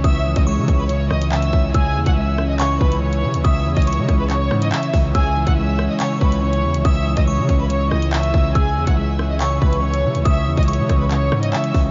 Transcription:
<<
  \new Staff \with { instrumentName = "Synth bell" } { \time 4/4 \key cis \minor \tempo 4 = 141 dis'''4 cis'''2. | e'''4 r4 cis'''4 r4 | dis'''4 cis'''2. | e'''4 r4 cis'''4 r4 |
dis'''4 cis'''2. | e'''4 r4 cis'''4 r4 | dis'''4 cis'''2. | }
  \new Staff \with { instrumentName = "Violin section" } { \time 4/4 \key cis \minor <e'' e'''>8. <dis'' dis'''>16 <cis'' cis'''>8. <b' b''>16 <cis'' cis'''>8 <dis'' dis'''>8 <e'' e'''>4 | <gis' gis''>8. <fis'' fis'''>16 <e'' e'''>8. <dis'' dis'''>16 <cis'' cis'''>8 <b' b''>8 <cis'' cis'''>4 | <e'' e'''>8. <dis'' dis'''>16 <cis'' cis'''>8. <b' b''>16 <cis'' cis'''>8. <dis'' dis'''>16 <e'' e'''>8 r8 | <gis' gis''>8. <fis'' fis'''>16 <e'' e'''>8. <dis'' dis'''>16 <cis'' cis'''>8 <b' b''>8 <cis'' cis'''>4 |
<e'' e'''>8. <dis'' dis'''>16 <cis'' cis'''>8. <b' b''>16 <cis'' cis'''>8 <dis'' dis'''>8 <e'' e'''>4 | <gis' gis''>8. <fis'' fis'''>16 <e'' e'''>8. <dis'' dis'''>16 <cis'' cis'''>8 <b' b''>8 <cis'' cis'''>4 | <e'' e'''>8. <dis'' dis'''>16 <cis'' cis'''>8. <b' b''>16 <cis'' cis'''>8. <dis'' dis'''>16 <e'' e'''>8 r8 | }
  \new Staff \with { instrumentName = "Ambient pad" } { \time 4/4 \key cis \minor << { cis''1 | cis''1~ | cis''1~ | cis''1~ |
cis''1 | cis''1~ | cis''1 | } \\ { <cis gis e'>1~ | <cis gis e'>1~ | <cis gis e'>1~ | <cis gis e'>1~ |
<cis gis e'>1 | <cis gis e'>1~ | <cis gis e'>1 | } >> }
  \new Staff \with { instrumentName = "Clean electric guitar" } { \clef bass \time 4/4 \key cis \minor <cis e>8 e8 gis8 cis'8 cis8 e8 cis8 cis8 | cis8 e8 gis8 cis'8 cis8 e8 cis8 cis8 | cis8 e8 gis8 cis'8 cis8 e8 cis8 cis8 | cis8 e8 gis8 cis'8 cis8 e8 cis8 cis8 |
cis8 e8 gis8 cis'8 cis8 e8 cis8 cis8 | cis8 e8 gis8 cis'8 cis8 e8 cis8 cis8 | cis8 e8 gis8 cis'8 cis8 e8 cis8 cis8 | }
  \new Staff \with { instrumentName = "808-style bass" } { \clef bass \time 4/4 \key cis \minor cis,8. cis,8 cis16 cis,4 cis,4 cis,8 | cis,8 e,16 cis,4.~ cis,16 cis,4 cis16 cis,16 | cis,8 e,16 cis,8 cis16 cis,4 gis,8 r8 cis,8 | cis,8. cis,4 r8. cis,4 e,16 cis,16 |
cis,8. cis,8 cis16 cis,4 cis,4 cis,8 | cis,8 e,16 cis,4.~ cis,16 cis,4 cis16 cis,16 | cis,8 e,16 cis,8 cis16 cis,4 gis,8 r8 cis,8 | }
  \new DrumStaff \with { instrumentName = "Drums" } \drummode { \time 4/4 <hh bd>8. <hh bd>16 r8 <hh bd>8 hh8 ss16 hh16 hc16 hh16 bd8 | <hh bd>8. <hh bd>16 r8 ss8 <hc hh>8 bd16 hh16 r16 hh8 hh16 | <hh bd>8. <hh bd>32 hh32 hh32 hh16. <hh bd ss>8 <hc hh>8 ss16 hh16 hc16 hh16 <hho bd>8 | <hh bd>8. <hh bd>16 r8 ss8 <hc hh>8 bd16 hh16 r16 hh8 hh16 |
<hh bd>8. <hh bd>16 r8 <hh bd>8 hh8 ss16 hh16 hc16 hh16 bd8 | <hh bd>8. <hh bd>16 r8 ss8 <hc hh>8 bd16 hh16 r16 hh8 hh16 | <hh bd>8. <hh bd>32 hh32 hh32 hh16. <hh bd ss>8 <hc hh>8 ss16 hh16 hc16 hh16 <hho bd>8 | }
>>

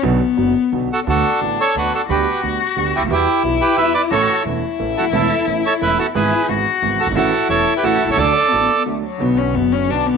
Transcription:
<<
  \new Staff \with { instrumentName = "Bandoneon" } { \time 3/4 \key b \minor \tempo 4 = 177 r2 r8 <fis' a'>8 | \key d \major <fis' a'>4 r8 <a' cis''>8 <fis' b'>8 <fis' a'>8 | <g' b'>4 r4. <e' g'>8 | <e' g'>4 r8 <g' b'>8 <b' e''>8 <b' d''>8 |
<a' cis''>4 r4. <fis' a'>8 | <e' a'>4 r8 <a' cis''>8 <e' b'>8 <fis' a'>8 | <gis' b'>4 r4. <fis' a'>8 | <fis' a'>4 <a' cis''>8. <g' b'>16 <fis' a'>8. <a' cis''>16 |
<a' d''>2 r4 | \key b \minor r2. | }
  \new Staff \with { instrumentName = "Cello" } { \time 3/4 \key b \minor b2~ b8 r8 | \key d \major d'2. | fis'2. | e'2. |
fis'4 e'2~ | e'2. | e'4 fis'2 | e'2. |
d'4 b4 a8 fis8 | \key b \minor b8 cis'8 b8 cis'8 d'8 b8 | }
  \new Staff \with { instrumentName = "Grand piano" } { \clef bass \time 3/4 \key b \minor <b,, b, d fis b fis'>8 r8 <fis,, fis, d fis b fis'>8 r8 <b,, b, d fis b fis'>8 r8 | \key d \major <d, d a b fis'>8 r8 <a,, a, d a b fis'>8 r8 <d, d a b fis'>8 r8 | <d, d g b g'>8 r8 <d, d g b g'>8 r8 <d, d g b g'>8 r32 cis,32 d,32 ees,32 | <e, e g b fis'>8 r8 <b,, b, e g b fis'>8 r8 <e, e g b fis'>8 r8 |
<a,, a, e a cis' a'>8 r8 <e,, e, e a cis' a'>8 r8 <a,, a, e a cis' a'>8 r32 cis,,32 d,,32 ees,,32 | <e,, e, e a cis' a'>8 r8 <a,, a, e a cis' a'>8 r8 <e,, e, e a cis' a'>8 r8 | <gis,, gis, e gis b gis'>8 r8 <gis,, gis, e gis b gis'>8 r8 <gis,, gis, e gis b gis'>8 r32 fis,,32 g,,32 gis,,32 | <a,, a, e a cis' fis'>8 r8 <e,, e, e a cis' fis'>8 r8 <a,, a, e a cis' fis'>8 r32 b,,32 c,32 cis,32 |
<d, d fis a d' a'>8 r8 <a,, a, fis a d' a'>8 r8 <d, d fis a d' a'>8 r8 | \key b \minor <b,, b, d fis b fis'>4 <fis,, fis, d fis b fis'>4 <b,, b, d fis b fis'>4 | }
  \new Staff \with { instrumentName = "Upright bass" } { \clef bass \time 3/4 \key b \minor b,,16. r8 r32 fis,,16. r8 r32 b,,16. r8 r32 | \key d \major d,16. r8 r32 a,,16. r8 r32 d,16. r8 r32 | d,16. r8 r32 d,16. r8 r32 d,16. r16 cis,32 d,32 ees,32 | e,16. r8 r32 b,,16. r8 r32 e,16. r8 r32 |
a,,16. r8 r32 e,,16. r8 r32 a,,16. r8 r32 | e,,16. r8 r32 a,,16. r8 r32 e,,16. r8 r32 | gis,,16. r8 r32 gis,,16. r8 r32 gis,,16. r16 fis,,32 g,,32 gis,,32 | a,,16. r8 r32 e,,16. r8 r32 a,,16. r16 b,,32 c,32 cis,32 |
d,16. r8 r32 a,,16. r4. r32 | \key b \minor b,,4 fis,,4 b,,4 | }
>>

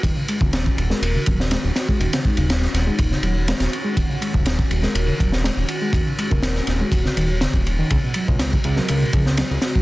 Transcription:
<<
  \new Staff \with { instrumentName = "Vibraphone" } { \time 4/4 \key ees \minor \tempo 4 = 122 r4. r16 bes'16 bes'16 r4 r16 ges'16 r16 | r8 ees'16 r4 ees'4 r4 r16 | r4. r16 bes'16 bes'16 r4 r16 ges'16 ges'16 | r8. bes'16 bes'16 r8 ges'4 r4 r16 |
r4. r16 bes'16 bes'16 r4 r16 ges'16 ges'16 | }
  \new Staff \with { instrumentName = "Analog synth pad" } { \clef bass \time 4/4 \key ees \minor << { ges'1~ | ges'1~ | ges'1~ | ges'1~ |
ges'1 | } \\ { <ees des'>1~ | <ees des'>1~ | <ees des'>1~ | <ees des'>1 |
<des aes>1 | } >> }
  \new Staff \with { instrumentName = "Reed electric piano" } { \clef bass \time 4/4 \key ees \minor ees16 des16 aes16 des16 r8. aes16 r16 des16 ges16 r16 aes16 r8 aes16 | ees16 des16 aes16 des16 r8. aes16 r16 des16 ges16 r16 aes16 r8 aes16 | ees16 des16 aes16 des16 r8. aes16 r16 des16 ges16 r16 aes16 r8 aes16 | ees16 des16 aes16 des16 r8. aes16 r16 des16 ees16 r16 des16 r8 ees16 |
des16 ces16 ges16 ces16 r8. ges16 r16 ces16 f16 r16 ges16 r8 ges16 | }
  \new Staff \with { instrumentName = "Analog synth bass" } { \clef bass \time 4/4 \key ees \minor ees,,16 r8 ees,,8 r16 ees,,16 r16 ees,,16 r16 ees,,8 r16 ees,,16 r8 | ees,,16 r8 ees,,8 r16 ees,,16 r16 ees,,16 r16 ees,,8 r16 ees,,16 r8 | ees,,16 r8 ees,,8 r16 ees,,16 r16 ees,,16 r16 ees,,8 r16 ees,,16 r8 | ees,,16 r8 ees,,8 r16 ees,,16 r16 ees,,16 r16 ees,,8 r16 ees,,8 r16 |
des,16 r8 des,8 r16 des,16 r16 des,16 r16 des,8 r16 des,16 r8 | }
  \new DrumStaff \with { instrumentName = "Drums" } \drummode { \time 4/4 <bd cymr>8 cymr16 bd16 <cymr sn>16 bd16 cymr16 sn16 cymr8 <bd cymr>16 sn16 <cymr sn>8 <cymr sn>16 bd16 | cymr16 <cymr sn>16 bd16 cymr16 <cymr sn>16 sn16 <cymr sn>8 <bd cymr>16 sn16 cymr8 <cymr sn>16 <cymr sn>16 cymr8 | <bd cymr>8 cymr16 bd16 <cymr sn>16 bd16 cymr16 sn16 cymr8 <bd cymr>16 sn16 <cymr sn>8 cymr8 | <bd cymr>8 cymr16 bd16 <cymr sn>16 sn16 <cymr sn>8 <bd cymr>16 sn16 cymr8 <cymr sn>16 bd16 cymr8 |
<bd cymr>8 cymr16 bd16 <cymr sn>16 bd16 cymr16 sn16 cymr8 <bd cymr>16 sn16 <cymr sn>8 <cymr sn>16 bd16 | }
>>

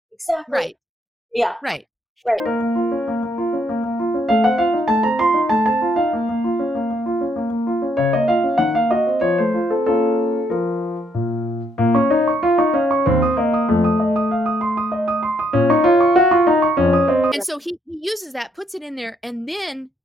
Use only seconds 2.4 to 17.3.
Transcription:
\new Staff \with { instrumentName = "Grand piano" } { \time 3/4 \key bes \minor \tempo 4 = 97 << { bes'2~ bes'8 r8 | f''16 ges''16 f''8 a''16 bes''16 c'''8 a''16 a''8 f''16~ | f''2~ f''8 r8 | des''16 ees''16 f''8 ges''16 f''16 ees''8 des''16 c''8 a'16 |
a'4 bes'4. r8 | bes16 des'16 ees'8 f'16 ees'16 des'8 c'8 bes8 | a2~ a8 r8 | des'16 ees'16 f'8 ges'16 f'16 ees'8 des'8 c'8 | } \\ { bes16 bes16 f'16 des'16 bes16 bes16 f'16 des'16 bes16 bes16 f'16 des'16 | a16 c'16 f'16 ees'16 a16 c'16 f'16 ees'16 a16 c'16 f'16 ees'16 | bes16 bes16 f'16 des'16 bes16 bes16 f'16 des'16 bes16 bes16 f'16 des'16 | des16 bes16 f'16 des'16 ees16 bes16 ges'16 c'16 f16 a16 f'16 c'16 |
<bes des' f'>4 f4 bes,4 | bes,16 des'''16 des''16 des'''16 f''16 des'''16 f''16 des'''16 ees,16 ees'''16 ees''16 ees'''16 | f,16 ees'''16 ees''16 ees'''16 f''16 ees'''16 c'''16 ees'''16 ees''16 ees'''16 c'''16 ees'''16 | bes,16 des'''16 des''16 des'''16 f''16 des'''16 bes''16 des'''16 f,16 ees'''16 ees''16 ees'''16 | } >> }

